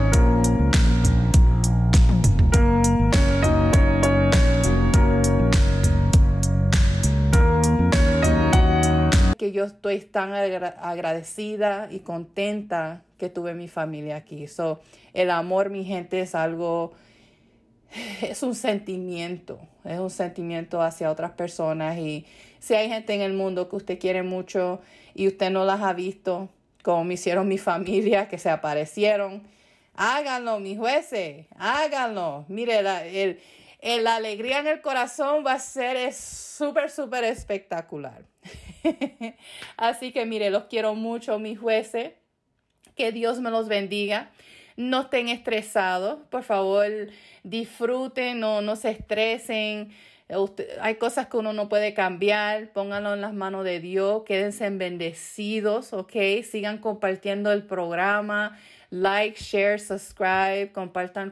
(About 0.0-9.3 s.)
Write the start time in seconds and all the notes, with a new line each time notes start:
Already playing: G#1 F#3 A#3 C#4 D#4 C#5 D#5
0.12 A#1 F3 A#3 C#4 A#4, kick, closed hi-hat
0.44 closed hi-hat
0.59 C#2
0.74 A#1, kick, snare, clap, closed hi-hat
1.04 closed hi-hat, floor tom
1.34 A#1, kick, closed hi-hat
1.64 closed hi-hat
1.94 kick, snare, closed hi-hat
2.09 high tom
2.24 F1, closed hi-hat, mid tom
2.39 floor tom
2.52 F#1 A#3 A#4, kick, closed hi-hat
2.84 closed hi-hat
2.99 G#1
3.12 F#1 C#4 C#5, kick, snare, clap, closed hi-hat
3.42 F#3 A#3 C#4 D#4 D#5, closed hi-hat, floor tom
3.73 F#1 C#4 C#5, kick, closed hi-hat
4.03 C#4 C#5, closed hi-hat
4.33 A#1 C#4 C#5, kick, snare, clap, closed hi-hat
4.64 F1 F#3 A#3 C#4, closed hi-hat
4.94 F#1 F#3 A#3 C#4 A#4, kick, closed hi-hat
5.24 closed hi-hat
5.39 A#1
5.54 F#1, kick, snare, clap, closed hi-hat
5.83 closed hi-hat, floor tom
6.13 F#1, kick, closed hi-hat
6.43 closed hi-hat
6.73 kick, snare, clap, closed hi-hat
7.03 C#2, closed hi-hat
7.33 D#2 A#3 A#4, kick, closed hi-hat
7.64 closed hi-hat
7.79 F2
7.92 D#2 C#4 C#5, kick, snare, clap, closed hi-hat
8.22 F#3 A#3 D#4 D#5, closed hi-hat, floor tom
8.53 D#2 F#4 F#5, kick, closed hi-hat
8.83 closed hi-hat
9.13 F#2, kick, snare, clap, closed hi-hat